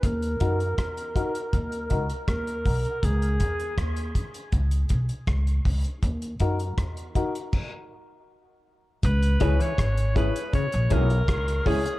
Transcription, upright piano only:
\new Staff \with { instrumentName = "Upright piano" } { \time 4/4 \key cis \dorian \tempo 4 = 80 r8 <dis' fis' ais'>16 r8. <dis' fis' ais'>16 r8. <dis' fis' ais'>16 r8. <dis' fis' ais'>16 r16 | r8 <cis' e' gis'>16 r8. <cis' e' gis'>16 r8. <cis' e' gis'>16 r8 <e' gis'>16 <cis' e' gis'>16 r16 | r8 <dis' fis' ais'>16 r8. <dis' fis' ais'>16 r2 r16 | r8 <e' gis' cis''>16 r8. <e' gis' cis''>16 r8. <e' gis' cis''>16 <gis' cis''>16 r8 <e' gis' cis''>16 <gis' cis''>16 | }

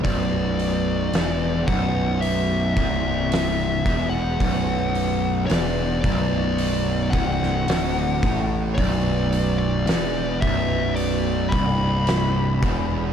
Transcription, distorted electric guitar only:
\new Staff \with { instrumentName = "Distorted electric guitar" } { \clef bass \time 4/4 \key b \minor \tempo 4 = 55 b,,4 e,8 b,,4 c,4 e,8 | b,,4 e,8 b,,4 c,8 d,8 a,8 | b,,4 e,8 b,,4 c,4 e,8 | }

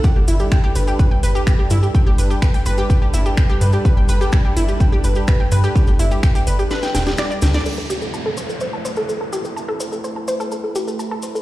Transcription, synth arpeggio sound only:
\new Staff \with { instrumentName = "Synth arpeggio sound" } { \time 4/4 \key a \minor \tempo 4 = 126 g'16 g'16 e'16 g'16 g''16 g'16 b'16 g'16 b'16 g''16 b'16 g'16 g'16 g'16 e'16 g'16 | g''16 g'16 b'16 g'16 b'16 g''16 b'16 g'16 g'16 g'16 e'16 g'16 g''16 g'16 b'16 g'16 | b'16 g''16 b'16 g'16 g'16 g'16 e'16 g'16 g''16 g'16 b'16 g'16 b'16 g''16 b'16 g'16 | g'16 g'16 e'16 g'16 g''16 g'16 b'16 g'16 b'16 g''16 g''16 g'16 d''16 d''16 g'16 d''16 |
a'16 a'16 g'16 a'16 a''16 a'16 c''16 a'16 c''16 a''16 c''16 a'16 a'16 a'16 g'16 a'16 | a''16 a'16 c''16 a'16 c''16 a''16 c''16 a'16 a'16 a'16 g'16 a'16 a''16 a'16 c''16 a'16 | }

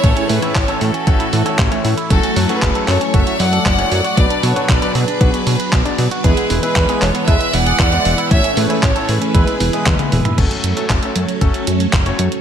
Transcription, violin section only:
\new Staff \with { instrumentName = "Violin section" } { \time 4/4 \key fis \minor \tempo 4 = 116 <a' cis''>8 <gis' b'>8 <a' cis''>8 <fis' a'>2 r8 | <fis' a'>8. <gis' b'>8. <a' cis''>8 <cis'' e''>8 <d'' fis''>4. | <b' d''>8 <a' cis''>8 <b' d''>8 <gis' b'>2 r8 | <e' gis'>8. <gis' b'>8. <a' cis''>8 <b' e''>8 <d'' fis''>4. |
<cis'' e''>8 <gis' b'>8 <a' cis''>8 <gis' b'>2 r8 | r1 | }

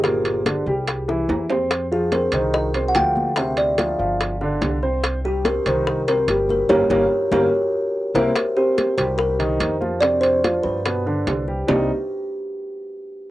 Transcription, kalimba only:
\new Staff \with { instrumentName = "Kalimba" } { \time 4/4 \key c \minor \tempo 4 = 144 g'2.~ g'8 r8 | r8 aes'8 bes'8 c''8 \tuplet 3/2 { ees''4~ ees''16 fis''16 } g''4 | e''8 d''8 f''4 r2 | r8 g'8 bes'8 c''4 bes'4 bes'8 |
<g' bes' des''>8 <g' bes' des''>8 r8 <g' bes' des''>8 r4. <bes' c'' e''>8 | r8 g'4 c''8 bes'2 | d''8 c''4 b'2 r8 | g'8 r2. r8 | }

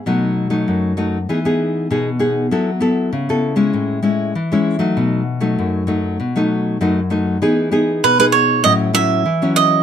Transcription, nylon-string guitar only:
\new Staff \with { instrumentName = "Nylon-string guitar" } { \time 4/4 \key e \major \tempo 4 = 98 << { <fis a dis'>8. <fis a dis'>8. <fis a dis'>16 r16 <b dis' gis'>16 <b dis' gis'>8. <b dis' gis'>16 r16 <b dis' gis'>8 | <b e' a'>16 r16 <b e' a'>8 r16 <b e' a'>8 <gis cis' e'>8. <gis cis' e'>8 r16 <gis cis' e'>8 <fis a dis'>16~ | <fis a dis'>8 r16 <fis a dis'>8. <fis a dis'>8 r16 <fis a dis'>8. <fis a dis'>16 r16 <fis a dis'>8 | <b dis' gis'>8 <b dis' gis'>8. <b dis' gis'>8. <fis cis' e'>8 <fis cis' e'>8 r16 <fis cis' e'>8. | } \\ { b,4 fis,4 e4 b,4 | fis4 cis4 a,4 e4 | b,4 fis,4 b,4 fis,4 | e4 b,4 a,4 e4 | } >> }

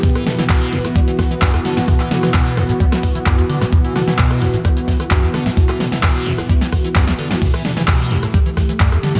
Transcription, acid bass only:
\new Staff \with { instrumentName = "Acid bass" } { \clef bass \time 4/4 \key e \minor \tempo 4 = 130 e,16 e16 d16 e16 b,8 e,16 a,16 g16 e16 r16 e16 g,16 e,16 d16 a,16 | e,16 e16 d16 e16 b,8 e,16 a,16 g16 e16 r16 e16 g,16 e,16 d16 a,16 | e,16 e16 d16 e16 b,8 e,16 a,16 g16 e16 r16 e16 g,16 e,16 d16 a,16 | e,16 e16 d16 e16 b,8 e,16 a,16 g16 e16 r16 e16 g,16 e,16 d16 a,16 |
e,16 e16 d16 e16 b,8 e,16 a,16 g16 e16 r16 e16 g,16 e,16 d16 a,16 | }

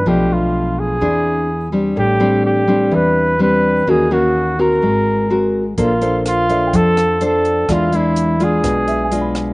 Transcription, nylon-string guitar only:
\new Staff \with { instrumentName = "Nylon-string guitar" } { \time 4/4 \key e \phrygian \tempo 4 = 126 << { <f a d'>2 <bis d' gis'>4 r8 <g bis d'>8~ | <g bis d'>8 <g c' d'>4 <g c' d'>4. <g c' d'>4 | <bes des' ges'>8 <bes des' ges'>4 <c' ges' bes'>4. <c' ges' bes'>8 r8 | <d' a' c''>8 <d' a' c''>4 <d' a' c''>4. <d' a' c''>4 |
<gis d' f'>8 <gis d'>4 <gis d' f'>4. <gis d' f'>4 | } \\ { b,2 e2 | a,2 e2 | ees2 aes2 | bes2 f2 |
e2 b,2 | } >> }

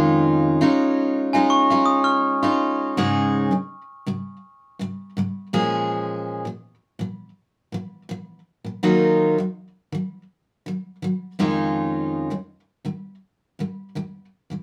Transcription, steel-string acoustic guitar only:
\new Staff \with { instrumentName = "Steel-string acoustic guitar" } { \clef bass \time 4/4 \key des \major \tempo 4 = 82 <f, ees aes des' ees' f'>8. <aes des' ees' f'>4 <aes des' ees' f'>8 <aes des' ees' f'>4 <aes des' ees' f'>8. | <aes, des aes des' ees' aes'>8. <aes, des aes>8 r16 <aes, des aes>8 r8 <aes, des aes>8 <aes, des aes>8 <bes, f aes des' aes'>8~ | <bes, f aes des' aes'>8. <bes, f>8 r16 <bes, f>8 r8 <bes, f>8 <bes, f>8 r16 <bes, f>16 | <ees ges bes ees' f'>8. <ees ges>8 r16 <ees ges>8 r8 <ees ges>8 <ees ges>8 <f, ees aes des' ees' f'>8~ |
<f, ees aes des' ees' f'>8. <f, ees aes>8 r16 <f, ees aes>8 r8 <f, ees aes>8 <f, ees aes>8 r16 <f, ees aes>16 | }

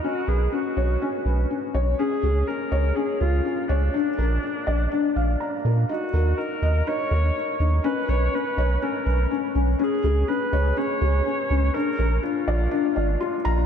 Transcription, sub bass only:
\new Staff \with { instrumentName = "Sub bass" } { \clef bass \time 4/4 \key des \mixolydian \tempo 4 = 123 r8 b,,8 r8 b,,8 r8 b,,8 r8 b,,8 | r8 des,8 r8 des,8 r8 des,8 r8 des,8 | r8 bes,,8 r8 bes,,8 r8 bes,,8 r8 bes,8 | r8 ees,8 r8 ees,8 r8 ees,8 r8 ees,8 |
r8 b,,8 r8 b,,8 r8 b,,8 r8 b,,8 | r8 des,8 r8 des,8 r8 des,8 r8 des,8 | r8 bes,,8 r8 bes,,8 r8 aes,,8 r8 bes,,8 | }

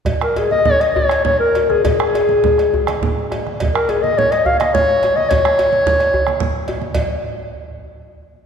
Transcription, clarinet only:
\new Staff \with { instrumentName = "Clarinet" } { \time 12/8 \key des \major \tempo 4. = 141 r8 bes'8 aes'8 ees''8 des''8 ees''8 des''4 des''8 bes'4 aes'8 | aes'1 r2 | r8 bes'8 aes'8 ees''8 des''8 ees''8 f''8 ees''8 des''4. ees''8 | des''1~ des''4 r4 |
r1. | }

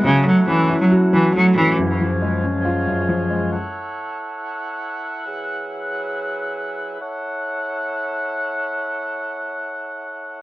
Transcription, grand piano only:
\new Staff \with { instrumentName = "Grand piano" } { \clef bass \time 4/4 \key fis \minor \tempo 4 = 138 fis8 a8 cis'8 e'8 fis'8 fis8 a8 cis'8 | fis,8 eis8 gis8 cis'8 eis'8 fis,8 eis8 gis8 | r1 | r1 |
r1 | r1 | }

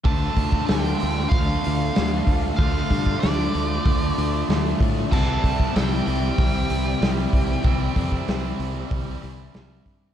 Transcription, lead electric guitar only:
\new Staff \with { instrumentName = "Lead electric guitar" } { \time 4/4 \key d \minor \tempo 4 = 95 a''4 g''4 f''2 | f''4 d''2 r4 | a''4 g''8 g''2~ g''8~ | g''2. r4 | }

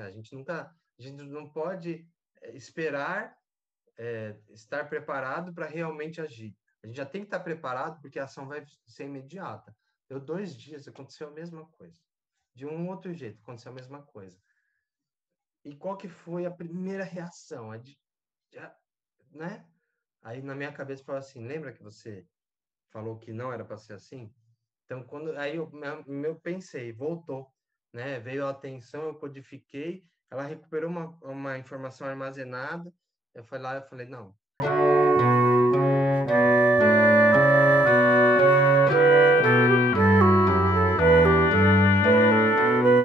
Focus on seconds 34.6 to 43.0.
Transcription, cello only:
\new Staff \with { instrumentName = "Cello" } { \clef bass \time 4/4 \key d \major \tempo 4 = 57 d8 b,8 cis8 b,8 a,8 cis8 b,8 cis8 | d8 b,8 g,8 fis,8 e,8 g,8 a,8 b,8 | }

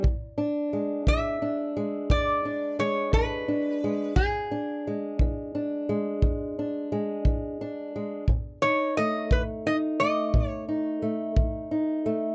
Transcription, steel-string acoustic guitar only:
\new Staff \with { instrumentName = "Steel-string acoustic guitar" } { \clef bass \time 12/8 \key e \mixolydian \tempo 4. = 58 << { r8 d'8 gis4 d'8 gis4 d'8 gis4 d'8 gis8 | r8 d'8 gis4 d'8 gis4 d'8 gis4 d'8 gis8 | r8 dis'8 a4 dis'8 a4 dis'8 a4 dis'8 a8 | } \\ { e,4 r8 e4 r8 e,4 r8 e4 r8 | e,4 r8 e4 r8 e,4 r8 e4 r8 | b,4 r8 dis4 r8 b,4 r8 dis4 r8 | } >> }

